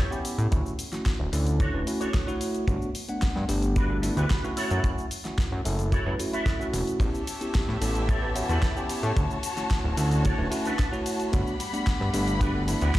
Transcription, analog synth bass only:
0.38 0.48 A2 loud
0.53 0.62 D2 medium
1.20 1.29 D1 medium
1.33 1.67 D2 medium
1.73 1.83 D1 loud
2.68 2.77 G1 loud
3.36 3.45 G2 medium
3.49 4.10 G1 medium
4.17 4.26 D2 medium
4.71 4.80 F#2 loud
4.84 4.93 F#1 loud
5.52 5.61 F#2 medium
5.66 5.99 F#1 medium
6.06 6.15 F#2 loud
6.73 6.83 E1 loud
7.00 7.10 A1 loud
7.68 7.78 A2 medium
7.81 8.42 A1 medium
8.49 8.58 E2 medium
9.03 9.12 A2 loud
9.17 9.26 D2 loud
9.84 9.94 D1 medium
9.97 10.32 D2 medium
10.38 10.47 D1 loud
11.34 11.43 G1 loud
12.01 12.10 G2 medium
12.14 12.75 G1 medium
12.82 12.91 D2 medium

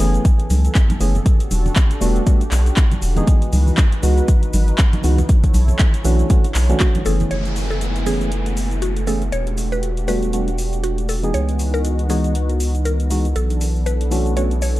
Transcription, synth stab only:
0.00 0.23 E3 medium
0.00 0.23 A3 medium
0.00 0.24 B3 medium
0.00 0.24 C#4 medium
0.00 0.24 G#4 loud
1.00 1.17 E3 medium
1.00 1.17 A3 medium
1.00 1.17 B3 medium
1.00 1.17 C#4 medium
1.00 1.17 G#4 medium
2.01 2.24 G3 medium
2.01 2.24 A3 medium
2.01 2.24 B3 medium
2.01 2.24 D4 medium
2.01 2.24 F#4 loud
2.26 2.43 G3 medium
2.26 2.43 A3 medium
2.26 2.43 B3 medium
2.26 2.43 D4 medium
2.26 2.43 F#4 medium
3.16 4.00 E3 medium
3.16 4.00 G#3 medium
3.16 4.01 B3 medium
3.16 4.01 D#4 medium
3.16 4.01 G#4 medium
4.03 4.27 E3 medium
4.03 4.27 G#3 medium
4.03 4.27 B3 medium
4.03 4.27 D#4 medium
4.03 4.27 F#4 medium
5.03 5.20 E3 medium
5.03 5.20 G#3 medium
5.03 5.20 B3 medium
5.03 5.20 D#4 medium
5.03 5.20 F#4 medium
6.04 6.27 E3 medium
6.04 6.27 A3 medium
6.04 6.27 C#4 medium
6.04 6.28 D4 medium
6.04 6.28 F#4 loud
6.30 6.46 E3 medium
6.30 6.46 A3 medium
6.30 6.46 C#4 medium
6.30 6.46 D4 medium
6.30 6.47 F#4 medium
6.69 7.03 E3 medium
6.69 7.03 A3 medium
6.69 7.03 C#4 medium
6.69 7.03 D4 medium
6.69 7.03 F#4 loud
7.05 7.56 E3 medium
7.05 7.56 A3 medium
7.05 7.56 B3 medium
7.05 7.56 C#4 medium
7.05 7.56 G#4 medium
8.06 8.30 E3 medium
8.06 8.30 A3 medium
8.06 8.30 B3 medium
8.06 8.30 C#4 medium
8.06 8.30 G#4 medium
9.07 9.23 E3 medium
9.07 9.23 A3 medium
9.07 9.24 B3 medium
9.07 9.24 C#4 medium
9.07 9.24 G#4 medium
10.08 10.31 G3 medium
10.08 10.31 A3 medium
10.08 10.31 B3 medium
10.08 10.31 D4 medium
10.08 10.31 F#4 loud
10.33 10.49 G3 medium
10.33 10.49 A3 medium
10.33 10.50 B3 medium
10.33 10.50 D4 medium
10.33 10.50 F#4 medium
11.23 12.07 E3 medium
11.23 12.07 G#3 medium
11.23 12.07 B3 medium
11.23 12.07 D#4 medium
11.23 12.08 G#4 medium
12.09 12.33 E3 medium
12.09 12.33 G#3 medium
12.09 12.34 B3 medium
12.09 12.34 D#4 medium
12.09 12.34 F#4 medium
13.10 13.27 E3 medium
13.10 13.27 G#3 medium
13.10 13.27 B3 medium
13.10 13.27 D#4 medium
13.10 13.27 F#4 medium
14.11 14.34 E3 medium
14.11 14.34 A3 medium
14.11 14.34 C#4 medium
14.11 14.34 D4 medium
14.11 14.34 F#4 loud
14.36 14.53 E3 medium
14.36 14.53 A3 medium
14.36 14.53 C#4 medium
14.36 14.53 D4 medium
14.36 14.53 F#4 medium

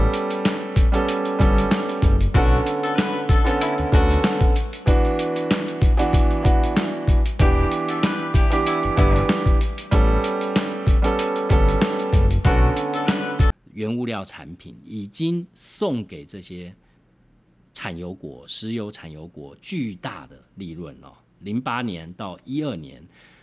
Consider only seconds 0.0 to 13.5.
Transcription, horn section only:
2.34 2.59 F#3 loud
2.34 2.59 D4 loud
2.34 2.59 F#4 loud
2.84 2.95 D4 medium
2.84 2.95 F#4 medium
2.84 2.95 A4 loud
2.96 3.22 D4 medium
2.96 3.22 F#4 medium
2.96 3.22 B4 loud
3.30 3.55 D4 medium
3.30 3.55 F#4 medium
3.30 3.55 A4 loud
3.60 3.74 A3 medium
3.60 3.74 C#4 medium
3.60 3.74 E4 loud
3.93 4.18 F#3 medium
3.93 4.18 D4 medium
3.93 4.18 F#4 loud
7.41 7.65 D4 loud
7.41 7.65 E4 loud
7.41 7.66 G4 loud
7.89 8.00 D4 medium
7.89 8.00 F#4 medium
7.89 8.00 A4 medium
8.04 8.29 E4 medium
8.04 8.29 G4 medium
8.04 8.29 B4 loud
8.34 8.59 D4 medium
8.34 8.59 E4 medium
8.34 8.59 G4 medium
8.66 8.80 G3 medium
8.66 8.80 B3 medium
8.66 8.80 E4 loud
8.97 9.23 G3 medium
8.97 9.23 B3 medium
8.97 9.23 E4 loud
12.45 12.70 F#3 loud
12.45 12.70 D4 loud
12.45 12.70 F#4 loud
12.94 13.05 D4 medium
12.94 13.05 F#4 medium
12.94 13.06 A4 loud
13.06 13.32 D4 medium
13.06 13.32 F#4 medium
13.06 13.32 B4 loud
13.40 13.50 D4 medium
13.40 13.50 F#4 medium
13.40 13.50 A4 loud

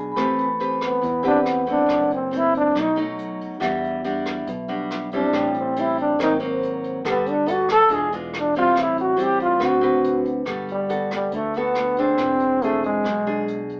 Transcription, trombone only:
0.85 1.23 B3 medium
1.28 1.40 D4 medium
1.71 2.10 D4 medium
2.14 2.38 C4 medium
2.37 2.56 E4 loud
2.57 2.82 D4 medium
2.81 2.99 D#4 medium
5.14 5.53 D4 medium
5.58 5.81 C4 medium
5.80 5.99 E4 loud
6.01 6.19 D4 medium
6.23 6.35 D#4 medium
7.10 7.31 B3 medium
7.30 7.53 D4 medium
7.52 7.71 F#4 medium
7.72 7.96 A4 loud
7.94 8.13 G#4 loud
8.16 8.32 B3 soft
8.39 8.57 D4 medium
8.58 8.82 F4 loud
8.81 8.99 E4 medium
9.01 9.25 F#4 medium
9.24 9.42 G4 loud
9.42 9.67 F4 loud
9.65 10.27 F#4 medium
10.72 11.10 G3 medium
11.15 11.37 G3 medium
11.35 11.59 A3 medium
11.58 12.01 B3 medium
12.00 12.65 C4 loud
12.64 12.84 A3 medium
12.86 13.66 G#3 medium

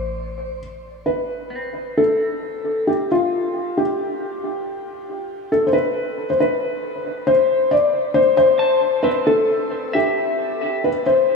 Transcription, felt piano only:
0.00 0.57 C5 medium
1.06 1.99 B4 medium
1.98 2.90 A4 medium
2.87 3.10 G4 medium
3.12 3.79 F4 medium
3.78 5.49 G4 medium
5.52 5.68 A4 medium
5.67 5.74 C5 medium
5.73 6.28 B4 medium
6.30 6.38 C5 medium
6.40 7.30 B4 medium
7.27 7.72 C5 medium
7.71 8.17 D5 medium
8.14 8.36 C5 medium
8.37 9.06 C5 loud
9.03 9.27 B4 medium
9.27 9.96 A4 medium
9.95 10.87 G4 medium
10.84 11.05 B4 medium
11.06 11.35 C5 medium

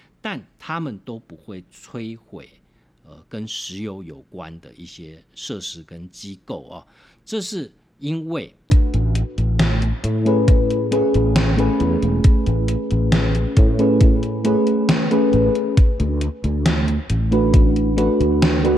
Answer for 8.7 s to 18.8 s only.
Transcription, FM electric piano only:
10.25 10.87 A3 medium
10.25 10.87 C#4 medium
10.25 10.87 G#4 medium
10.25 10.87 B4 medium
10.91 11.53 A3 medium
10.91 11.53 C#4 medium
10.91 11.53 G#4 medium
10.91 11.54 B4 medium
11.57 13.73 A3 medium
11.57 13.74 C#4 medium
11.57 13.74 G#4 medium
11.57 13.75 B4 loud
13.78 14.40 A3 medium
13.78 14.40 C#4 medium
13.78 14.40 G#4 medium
13.78 14.40 B4 medium
14.44 15.06 A3 medium
14.44 15.06 C#4 medium
14.44 15.06 G#4 medium
14.44 15.07 B4 medium
15.11 15.74 A3 medium
15.11 15.75 C#4 medium
15.11 15.75 G#4 medium
15.11 15.75 B4 loud
17.31 17.92 A3 medium
17.31 17.93 D4 medium
17.31 17.93 F#4 medium
17.31 17.93 B4 medium
17.97 18.58 A3 medium
17.97 18.59 D4 medium
17.97 18.59 F#4 medium
17.97 18.59 B4 medium
18.63 18.77 A3 medium
18.63 18.77 D4 medium
18.63 18.77 F#4 medium
18.63 18.77 B4 loud

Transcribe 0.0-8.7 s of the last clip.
但他们都不会摧毁，呃，跟石油有关的一些设施跟机构哦。这是因为